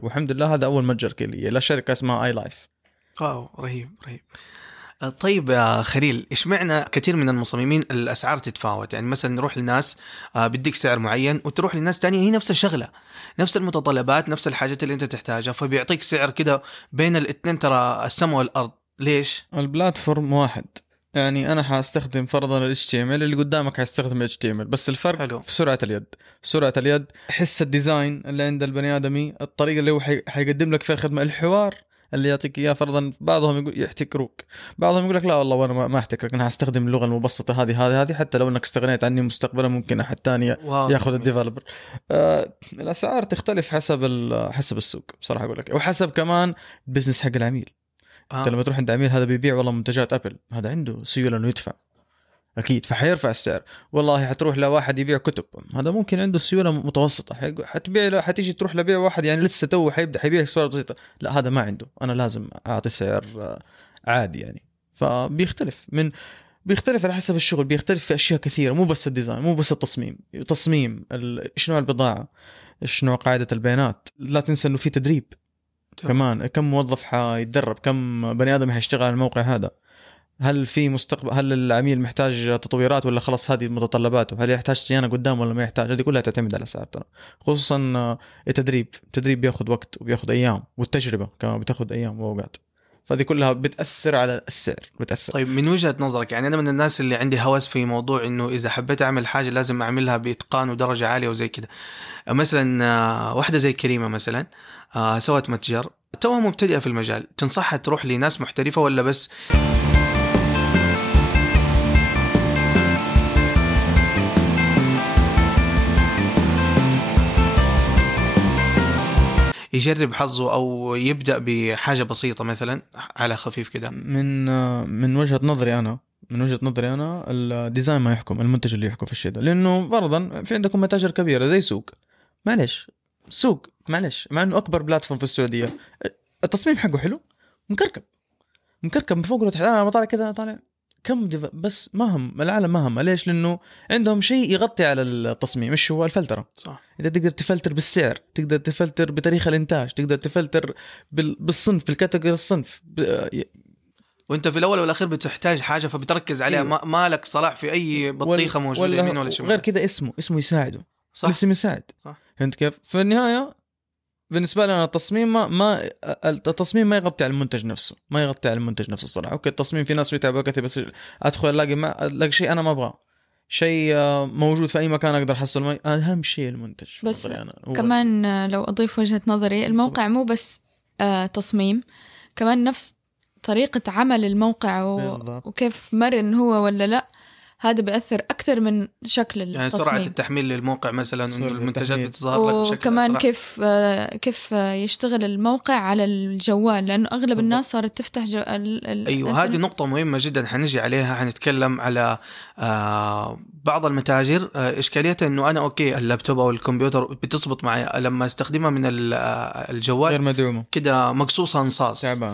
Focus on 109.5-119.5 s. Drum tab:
CC |----------|----------|x---------|----------|
RD |xxxxxxxxxx|xxxxxxxxxx|-xxxxxxxxx|xxxxxxxxxx|
SD |----o-o-oo|----o-o---|-o--ooo---|----o-oo--|
BD |ooo-----oo|ooo-----oo|ooo-----oo|ooo-----oo|

CC |----------|
RD |xxxxxxxxxx|
SD |----o-oo--|
BD |ooo-----oo|